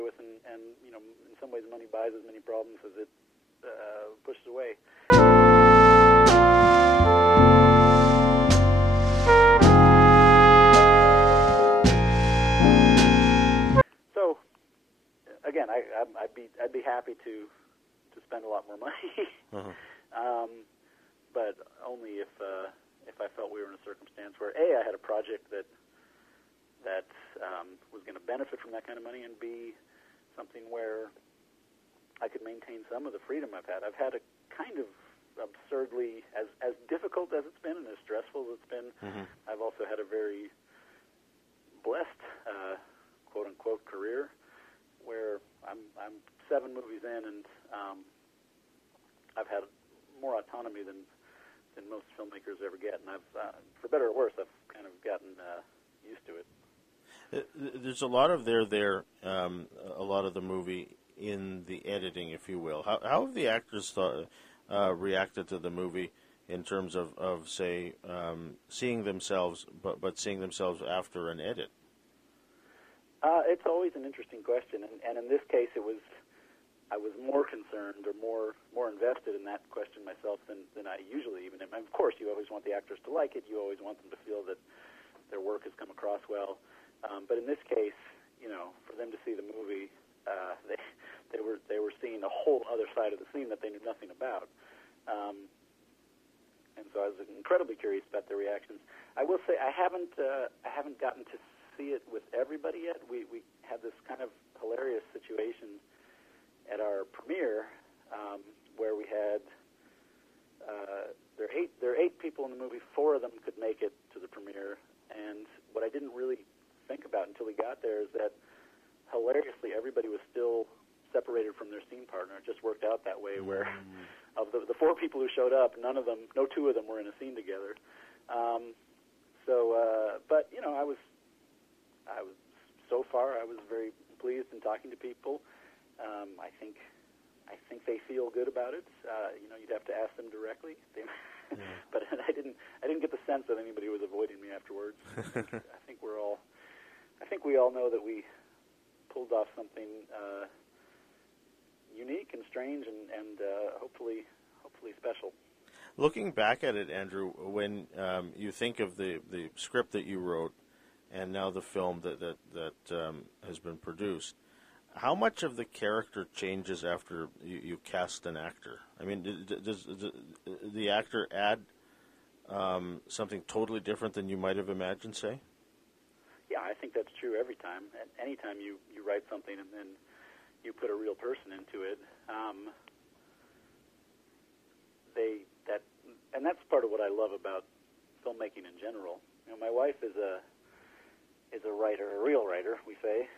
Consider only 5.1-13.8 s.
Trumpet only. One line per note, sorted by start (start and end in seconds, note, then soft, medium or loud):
5.10 5.20 B4 medium
5.19 6.32 A4 medium
6.30 7.03 F4 medium
7.06 8.49 A4 medium
9.28 9.56 A#4 medium
9.60 9.66 G4 medium
9.64 11.86 G#4 loud
13.77 13.81 C5 medium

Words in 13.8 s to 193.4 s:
So again, I, I'd be I'd be happy to to spend a lot more money. uh-huh. um, but only if uh, if I felt we were in a circumstance where a I had a project that that um, was going to benefit from that kind of money, and b something where I could maintain some of the freedom I've had. I've had a kind of absurdly as as difficult as it's been and as stressful as it's been. Mm-hmm. I've also had a very blessed uh, quote unquote career where I'm I'm seven movies in and um, I've had more autonomy than than most filmmakers ever get, and I've, uh, for better or worse, I've kind of gotten uh, used to it. Uh, there's a lot of there there, um, a lot of the movie in the editing, if you will. How, how have the actors thought, uh, reacted to the movie in terms of, of say, um, seeing themselves, but but seeing themselves after an edit? Uh, it's always an interesting question, and, and in this case, it was I was more concerned or more more invested in that question myself than than I usually even am. And of course, you always want the actors to like it. You always want them to feel that their work has come across well. Um, but in this case, you know, for them to see the movie, uh, they they were they were seeing a whole other side of the scene that they knew nothing about. Um, and so I was incredibly curious about their reactions. I will say I haven't uh, I haven't gotten to see it with everybody yet. We we had this kind of hilarious situation at our premiere um, where we had uh, there eight there are eight people in the movie. Four of them could make it to the premiere, and what I didn't really think about until we got there is that hilariously everybody was still separated from their scene partner. It just worked out that way. Where mm. of the, the four people who showed up, none of them, no two of them were in a scene together. Um, so, uh, but you know, I was, I was so far, I was very pleased in talking to people. Um, I think I think they feel good about it. Uh, you know, you'd have to ask them directly. They, yeah. but I didn't. I didn't get the sense that anybody was avoiding me afterwards. I think we're all. I think we all know that we pulled off something uh, unique and strange, and, and uh, hopefully, hopefully special. Looking back at it, Andrew, when um, you think of the, the script that you wrote, and now the film that that that um, has been produced, how much of the character changes after you, you cast an actor? I mean, does, does the actor add um, something totally different than you might have imagined? Say. Yeah, I think that's true every time. Anytime you you write something and then you put a real person into it, um, they that and that's part of what I love about filmmaking in general. You know, my wife is a is a writer, a real writer, we say,